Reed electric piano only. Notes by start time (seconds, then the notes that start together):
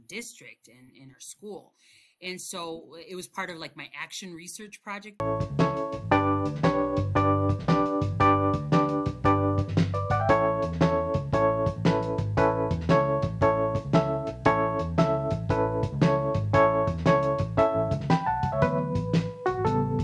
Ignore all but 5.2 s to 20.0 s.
Already playing: C#4 E4 A4 C#5
5.59 C#4 E4 A4 C#5
6.11 D4 G4 B4 D5
6.63 D4 G4 B4 C#5
7.15 D4 G4 B4 D5
7.68 D4 G4 B4 D5
8.20 D4 G4 B4 D5
8.72 D4 G4 B4 D5
9.25 D4 G4 B4 D5
9.94 B4 D5
10.11 D5 F#5
10.20 E5 G5
10.29 C#4 E4 A4 C#5
10.81 C#4 E4 A4 C#5
11.33 C#4 E4 A4 C#5
11.85 C#4 E4 A4 B4
12.37 C#4 E4 A4 B4
12.90 C#4 E4 A4 C#5
13.42 C#4 E4 A4 C#5
13.94 C#4 E4 A4 E5
14.46 C#4 E4 A4 C#5
14.98 C#4 E4 A4 E5
15.50 C#4 E4 A4 B4
16.02 C#4 E4 A4 C#5
16.54 C#4 E4 A4 C#5
17.06 C#4 E4 A4 C#5
17.57 C#4 E4 A4 E5
18.10 G5 B5
18.26 F#5 A5
18.52 C#5 E5
18.61 E3 F#3 B3 B4
19.46 F#4
19.65 C#3 G3 B3 A4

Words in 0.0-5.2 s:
district and in our school. And so it was part of like my action research project